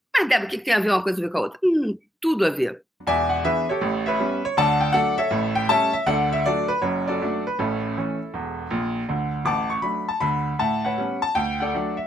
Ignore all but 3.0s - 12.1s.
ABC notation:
X:1
M:4/4
L:1/8
Q:"Swing" 1/4=159
K:D
V:1 name="Grand piano"
[de^g] f [^GBe] [=GAc]2 [Bce]2 c | [dfa] g [Adf] [Ace]2 g [cea] e | [Adf] e [FAd] B c [FAd]2 B | [CEA]6- [CEA] z |
z2 [fad'] c' b a b2 | [efa] [Bcf]2 a g [Adf]2 e |]
V:2 name="Grand piano" clef=bass
[E,,,E,,]2 [E,B,D]2 [A,,,A,,]2 [G,B,C]2 | [D,,D,]2 [F,A,D]2 [A,,,A,,]2 [G,A,C]2 | [D,,D,]2 [F,A,D]2 [F,,,F,,]2 [F,A,D]2 | [A,,,A,,]2 [E,A,C]2 [E,,,E,,]2 [_B,,,_B,,]2 |
[D,,D,]2 [A,,,A,,]2 [F,A,D]2 [D,,D,]2 | A,,2 [G,B,C]2 D,,2 [F,A,D]2 |]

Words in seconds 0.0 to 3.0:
Mas, Débora, o que, tem a ver uma coisa a ver com a outra? Hum, tudo a ver.